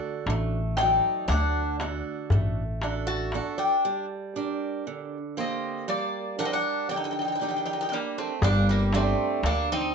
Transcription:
Already playing: D3 D4 F#4 A4
0.26 A1 A3, darbuka tek
0.77 F#3 D#4 A4 G5, darbuka tek
0.81 D5
1.28 D2 D4 F#5, darbuka tek
1.32 D3
1.80 D4 F#4 A4, darbuka tek
2.30 A1 A3, darbuka dum
2.82 D4 F#4 A4, darbuka tek
3.07 F#4 A5, darbuka tek
3.32 D4 F#4 A4, darbuka tek
3.58 D4 G5, darbuka tek
3.85 G3
4.36 D4 G4 A#4
4.87 D3
5.37 A#3 C4 G4 A#4 D#5
5.88 G3 A#3 D5
6.38 D4 G4 A#4 F#5
6.45 C4 D#5
6.53 D4 F#5
6.89 D3 D4 G5
6.96 D#4 G5
7.04 D#4 G5
7.11 D#4 G5
7.19 D#4 G5
7.25 D#4 G5
7.32 D#4 G5
7.40 D4 D#4 G4 A#4 G5
7.49 D#4 G5
7.56 D#4 G5
7.66 D#4 G5
7.73 D#4 G5
7.81 D#4 G5
7.89 D4 D#4 G4 G5
7.93 G3 A#3 A#4
8.18 A3 C4
8.42 G1 G3 A#3 D4, darbuka dum
8.68 G3 A#3, darbuka tek
8.93 A3 C4 D4 G4 D5, darbuka tek
9.43 D2 D3 A#3 D4, darbuka tek
9.69 C4 D#4, darbuka tek

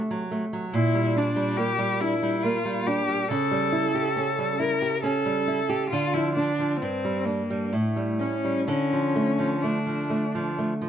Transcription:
Already playing: C3 A3
0.11 F#3
0.31 A3
0.53 F#3
0.73 A#2 E4
0.95 G3
1.16 D4
1.36 G3
1.57 A#3 G4
1.79 G3
2.01 D4 E4
2.23 G3
2.43 A#3 F4
2.65 G3
2.87 D4 G4
3.08 G3
3.29 C#3 A4
3.51 G3
3.72 E4
3.95 G4
4.16 C#4
4.38 G3
4.59 E4 A#4
4.82 G4
5.03 C#4 A4
5.25 G3
5.48 E4
5.69 G4
5.90 D3 F4
6.14 F3 E4
6.36 D4
6.59 F3
6.80 G2 C4
7.05 G3
7.25 A#3 D4
7.50 G3
7.72 A2 A3
7.96 G3
8.19 C#4
8.45 G3
8.68 D3 C#4
8.92 F3
9.16 A3
9.39 F3
9.62 A3 D4
9.86 F3
10.10 A3
10.35 F3
10.58 A3
10.81 F3

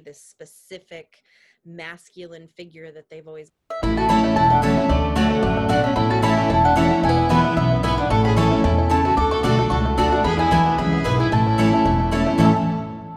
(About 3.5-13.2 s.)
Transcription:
3.70 E5
3.82 A1 A2 E4 B5
3.97 A3 F#4 A5
4.09 E3 A3 C#4 E4 C#5 A5 B5
4.24 A3
4.36 E1 E2 E4 A5
4.50 A3 D4 F#5
4.62 E3 A3 C#4 E4 A4 C#5 E5 A5
4.77 C#4 E4
4.89 D2 D3 A3 D5
5.15 D3 A3 D4 F#4 C#5 D5 F#5
5.31 A3
5.43 A1 F#2 A3 F#4 D5
5.57 A3
5.69 B2 A3 D4 F#4 D5 F#5
5.84 A3 C#4 E5
5.96 A1 A2 A3 E4 B5
6.10 C#4 F#4 A5
6.22 E3 A3 C#4 E4 C#5 A5 B5
6.38 A3
6.49 E1 E2 E4 A5
6.64 A3 D4 F#5
6.76 E3 A3 C#4 E4 C#5 E5 A5
6.91 A3 C#4 E4
7.03 E1 E2 A3 E4 G#5
7.09 B3
7.18 E4
7.29 E3 G#3 B3 E4 B4 F#5 G#5
7.44 B3 E4
7.57 B1 F#2 B3 E4 E5
7.71 B3
7.83 G#2 B3 E4 B4 E5 G#5
7.98 B3 D4 F#5
8.10 A1 A2 A3 A4 C#6
8.25 C#4 G#4 B5
8.36 E3 A3 C#4 E4 A4 C#5 A5 C#6
8.51 C#4 E4
8.64 E2 B2 A3 E4 A5
8.78 E4
8.90 C#3 A3 E4 A4 C#5 A5
9.05 E4 F#4 A5
9.17 D2 D3 F#4 A4 D6
9.31 A3 A4 C#6
9.43 B1 D3 A3 D4 F#4 A4 D5 F#5 D6
9.59 A3 D4 F#4
9.70 C#2 A2 F#4 A4 C#6
9.85 A3
9.97 D2 D3 A3 D4 F#4 A4 D5 F#5
10.12 D4 F#4 F#5
10.24 E2 B3 G#4 B5
10.39 E4 G#5
10.51 D2 E3 G#3 B3 E4 B4 G#5
10.66 B3
10.78 C#2 F#2 E4 G#4 B5
10.93 B3
11.04 B1 G#2 B3 E4 B4 G#5
11.20 B3 E4 G#5
11.32 A1 A2 A3 E4 A5
11.46 C#4
11.58 E3 A3 C#4 E4 C#5 A5
11.72 A3 C#4 E4
11.85 E1 E2 E4
12.00 A3
12.11 E3 A3 C#4 E4 C#5 A5
12.26 A3 C#4 E4
12.38 A1 A2 E3 A3 C#4 E4 C#5 A5
12.43 E4 A4

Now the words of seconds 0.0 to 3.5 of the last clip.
this specific masculine figure that they've always